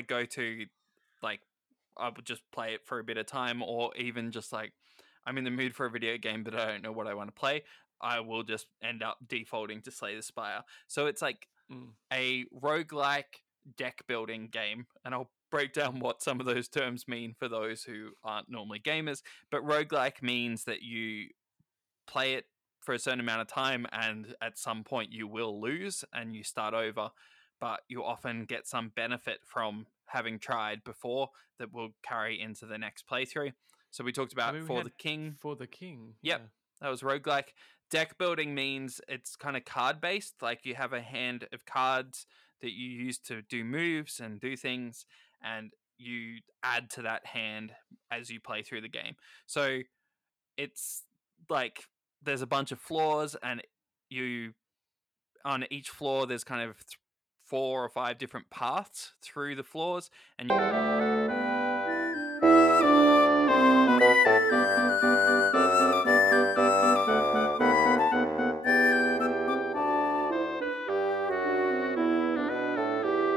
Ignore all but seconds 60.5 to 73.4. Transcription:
60.50 60.74 E2 loud
60.50 60.74 G3 medium
60.50 60.61 G5 loud
60.58 60.73 A4 medium
60.58 60.72 F#5 loud
60.71 61.31 D2 medium
60.71 61.31 A3 medium
60.71 61.01 G4 medium
60.71 61.25 D5 medium
60.71 61.00 E5 medium
61.00 61.28 A4 medium
61.00 61.14 F#5 medium
61.28 62.15 G2 medium
61.28 61.81 B3 medium
61.28 62.12 B4 medium
61.28 61.86 B4 medium
61.28 62.13 G5 loud
61.86 62.17 E4 medium
61.86 62.15 A6 medium
62.14 62.42 D4 medium
62.14 62.40 G6 medium
62.41 62.79 E2 loud
62.41 62.79 E4 loud
62.41 62.80 E4 loud
62.41 62.84 E5 loud
62.41 62.82 E6 loud
62.81 63.47 D2 loud
62.81 63.50 D4 loud
62.81 63.47 D4 loud
62.81 63.49 D5 loud
62.81 63.25 D6 loud
63.48 63.89 C2 loud
63.48 63.87 C4 loud
63.48 63.89 C5 loud
63.48 63.86 C6 loud
63.87 64.00 B2 medium
63.87 63.93 B3 medium
63.87 64.02 B3 loud
63.87 64.00 B4 loud
63.87 64.00 B5 loud
63.99 64.12 B2 loud
63.99 64.12 B4 loud
63.99 64.26 B4 loud
63.99 64.24 B5 loud
63.99 64.27 B6 loud
64.25 64.37 A2 loud
64.25 64.37 A4 loud
64.25 64.51 A4 loud
64.25 64.36 A5 loud
64.25 64.51 A6 loud
64.50 64.97 G2 loud
64.50 64.63 B3 medium
64.50 64.63 G4 medium
64.50 64.63 D5 loud
64.50 64.90 G6 loud
64.76 64.89 B3 medium
64.76 64.89 G4 medium
64.76 64.88 D5 medium
64.89 65.55 F#6 loud
65.01 65.48 G2 loud
65.01 65.14 B3 medium
65.01 65.14 G4 medium
65.01 65.13 D5 medium
65.26 65.40 B3 medium
65.26 65.40 G4 medium
65.26 65.39 D5 medium
65.53 66.00 F#2 loud
65.53 65.65 C4 medium
65.53 65.65 A4 medium
65.53 65.65 D5 loud
65.53 65.94 E6 loud
65.79 65.91 C4 medium
65.79 65.91 A4 medium
65.79 65.92 D5 medium
65.93 66.05 D6 loud
66.05 66.51 G2 loud
66.05 66.17 B3 medium
66.05 66.17 G4 medium
66.05 66.17 D5 medium
66.05 66.34 A6 loud
66.31 66.43 B3 medium
66.31 66.43 G4 medium
66.31 66.42 D5 medium
66.31 66.58 G6 loud
66.56 67.02 G2 loud
66.56 66.68 B3 medium
66.56 66.68 G4 medium
66.56 66.67 D5 loud
66.56 66.97 E6 loud
66.82 66.94 B3 medium
66.82 66.94 G4 medium
66.82 66.93 D5 medium
66.96 67.60 D6 loud
67.07 67.54 D2 loud
67.07 67.19 A3 medium
67.07 67.19 A4 medium
67.07 67.19 F#5 medium
67.33 67.45 A3 medium
67.33 67.45 A4 medium
67.33 67.46 F#5 medium
67.59 68.06 D#2 loud
67.59 67.71 B3 medium
67.59 67.72 A4 loud
67.59 67.71 F#5 medium
67.59 67.98 B5 loud
67.85 67.97 B3 medium
67.85 67.98 A4 medium
67.85 67.97 F#5 medium
67.98 68.11 A5 loud
68.11 68.59 D#2 medium
68.11 68.24 B3 medium
68.11 68.24 A4 medium
68.11 68.23 F#5 medium
68.38 68.50 B3 medium
68.38 68.51 A4 medium
68.38 68.50 F#5 medium
68.65 69.71 E2 medium
68.65 69.16 B3 medium
68.65 69.16 G4 medium
68.65 69.16 G5 medium
68.65 68.94 A6 loud
68.92 69.19 G6 loud
69.19 69.32 B3 medium
69.19 69.77 G4 medium
69.19 69.73 G5 medium
69.19 69.26 E6 loud
69.47 69.60 C4 medium
69.47 69.54 D6 loud
69.74 70.59 D2 medium
69.74 70.25 D4 medium
69.74 70.32 F#4 medium
69.74 70.30 D5 medium
69.74 70.30 A5 medium
70.31 70.44 E4 medium
70.31 70.58 C5 medium
70.31 70.45 C5 medium
70.60 70.73 D4 medium
70.60 70.73 B4 medium
70.60 70.90 B4 medium
70.87 71.27 G2 medium
70.87 71.30 G4 medium
70.87 71.32 G4 medium
70.87 71.30 G4 medium
71.29 71.95 F#2 medium
71.29 71.98 F#4 medium
71.29 71.95 F#4 medium
71.43 71.72 D4 medium
71.70 71.97 C4 medium
71.95 72.36 E2 medium
71.95 72.48 B3 medium
71.95 72.34 E4 medium
71.95 72.38 E4 medium
72.35 72.51 D2 medium
72.35 72.49 D4 medium
72.35 72.51 D4 medium
72.49 72.77 B2 medium
72.49 73.02 D4 medium
72.49 72.78 B4 medium
72.49 72.56 B4 medium
72.49 72.76 B4 loud
72.76 73.03 A2 medium
72.76 73.05 A4 medium
72.76 73.03 A4 medium
72.76 72.84 A4 medium
73.02 73.37 E2 medium
73.02 73.37 E4 medium
73.02 73.37 G4 medium
73.02 73.37 E5 medium

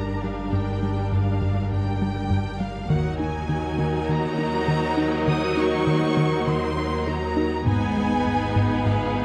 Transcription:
0.00 2.90 G1 medium
0.00 0.12 G2 medium
0.00 2.86 G2 soft
0.00 2.86 G3 soft
0.00 2.86 D4 soft
0.00 2.86 A#4 soft
0.00 0.23 A#5 medium
0.23 0.41 G3 soft
0.23 0.53 F5 medium
0.53 0.70 G2 medium
0.53 1.12 G5 medium
0.83 1.00 G3 soft
1.12 1.30 G2 medium
1.12 1.71 F5 medium
1.42 1.60 G2 medium
1.71 1.90 G2 soft
1.71 2.59 G5 medium
2.02 2.19 G3 soft
2.30 2.48 G2 medium
2.60 2.78 G3 medium
2.60 2.90 F5 medium
2.89 3.45 D#2 soft
2.89 7.67 D#2 medium
2.89 7.63 D#2 soft
2.89 3.08 D#3 medium
2.89 7.62 F#3 medium
2.89 7.62 D#4 medium
2.89 7.63 F#4 soft
2.89 7.63 A#4 medium
2.89 3.20 F#5 medium
3.19 3.37 D#4 soft
3.19 4.07 G#5 medium
3.49 3.67 D#3 medium
3.79 3.97 D#3 medium
4.09 4.27 D#3 soft
4.09 5.27 A#5 medium
4.38 4.56 D#4 medium
4.68 4.86 D#3 medium
4.97 5.15 D#4 medium
5.28 5.46 D#3 medium
5.28 5.57 D#6 medium
5.57 5.75 D#4 medium
5.57 6.47 C#6 medium
5.87 6.05 D#3 medium
6.17 6.35 D#3 medium
6.47 6.65 D#3 medium
6.47 7.07 C6 medium
6.77 6.95 D#4 soft
7.07 7.25 D#3 medium
7.07 7.67 A#5 medium
7.37 7.55 D#4 medium
7.66 8.22 G#1 soft
7.66 9.24 G#1 medium
7.66 9.24 G#2 medium
7.66 7.85 G#2 medium
7.66 9.24 B3 medium
7.66 9.24 D#4 medium
7.66 9.24 G#4 medium
7.66 9.24 B4 soft
7.66 8.83 G#5 medium
7.97 8.14 G#3 soft
8.26 8.44 G#2 soft
8.56 8.74 G#2 medium
8.86 9.04 G#2 soft
8.86 9.24 F5 medium
9.16 9.24 G#3 soft

